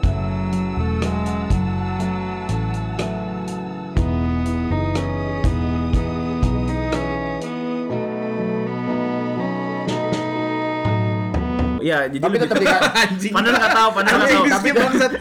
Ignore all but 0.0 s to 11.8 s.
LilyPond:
<<
  \new Staff \with { instrumentName = "String section" } { \time 4/4 \key e \major \tempo 4 = 61 <fis'' a'' e'''>1 | <gis' dis'' dis'''>1 | <a' dis'' b''>1 | }
  \new Staff \with { instrumentName = "Cello" } { \time 4/4 \key e \major fis8. a16 gis8 fis2 r8 | b8. dis'16 cis'8 b8 b8. dis'16 cis'8 b8 | a8. b8. cis'8 dis'4. b8 | }
  \new Staff \with { instrumentName = "Nylon-string guitar" } { \time 4/4 \key e \major <fis, cis e a cis' fis'>4 <fis, cis e cis' fis'>8 <e a cis' fis'>8 <e a cis' fis'>8 <e a cis' fis'>8 <fis, cis e a cis' fis'>4 | <e b dis' gis'>4 <e b dis' gis'>8 <b dis' gis'>8 <e b dis' gis'>8 <b dis' gis'>8 <e b dis' gis'>4 | <b, fis a dis' fis'>4 <b, fis a dis' fis'>8 <a dis' fis'>8 <fis a dis' fis'>8 <a dis' fis'>8 <b, fis a dis' fis'>4 | }
  \new Staff \with { instrumentName = "Grand piano" } { \clef bass \time 4/4 \key e \major fis8 fis8 fis8 fis8 fis4 fis4 | e8 e8 e8 e8 e4 e4 | b,8 fis8 b,8 fis8 b,4 fis4 | }
  \new Staff \with { instrumentName = "Fingered electric bass" } { \clef bass \time 4/4 \key e \major fis,,8. e,,8. fis,,4 a,,4. | e,,8. fis,,8. e,,4 b,,4 r8 | r1 | }
  \new DrumStaff \with { instrumentName = "Drums" } \drummode { \time 4/4 <hh bd>8 hh8 <hh ss>16 hh16 <hh bd>8 hh8 hh16 hh16 <hh ss>8 hh8 | <hh bd>8 hh8 <hh ss>8 <hh bd>8 <hh bd>8 <hh bd>16 hh16 <hh ss>8 hh8 | r4 r4 sn16 sn8. toml8 tomfh16 tomfh16 | }
>>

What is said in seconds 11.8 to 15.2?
Iya, jadi Tapi lebih tetap dika- Anjing. Padahal nggak tahu, padahal nggak tahu. Tapi bangsat.